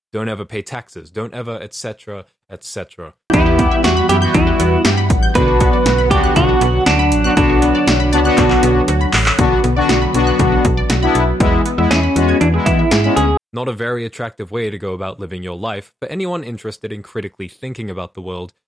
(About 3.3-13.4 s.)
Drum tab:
HH |x-x-x-x-x-x-x-x-|x-x-x-x-x-x-x-x-|x-x-x-x-x-x-x-o-|x-x-x-x-x-x-x-x-|
CP |----------------|----------------|--------xx----xx|----------------|
SD |----o-------o---|----o-------o---|----o-----------|----o-------o---|
BD |o-o-----o-----o-|o-o---o-o-------|o-------o-------|o-------o-o-----|

HH |x-x-x-x-x-x-x-x-|
CP |----------------|
SD |----o-------o---|
BD |o---------o-----|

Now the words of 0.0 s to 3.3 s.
Don't ever pay taxes. Don't ever, etc., etc.